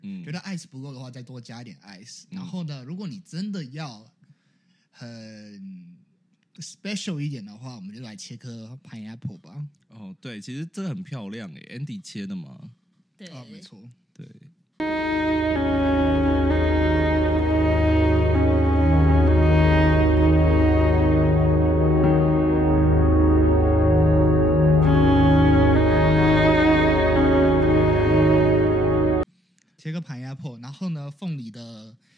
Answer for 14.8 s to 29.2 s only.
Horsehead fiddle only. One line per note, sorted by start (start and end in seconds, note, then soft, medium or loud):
14.80 15.57 D#4 loud
15.55 16.51 C#4 loud
16.50 17.41 D#4 medium
17.42 18.36 D#4 loud
18.35 19.29 C#4 medium
19.27 20.19 D#4 loud
20.20 21.54 D#4 medium
24.83 25.77 C#4 loud
25.75 27.17 D#4 loud
27.16 27.64 C#4 loud
27.63 29.05 D#4 medium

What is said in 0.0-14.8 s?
嗯觉得 ice 不够的话，再多加一点 ice。然后呢，如果你真的要很 special 一点的话，我们就来切颗 pineapple 吧。哦，对，其实这个很漂亮诶，Andy 切的嘛。对，哦，没错，对，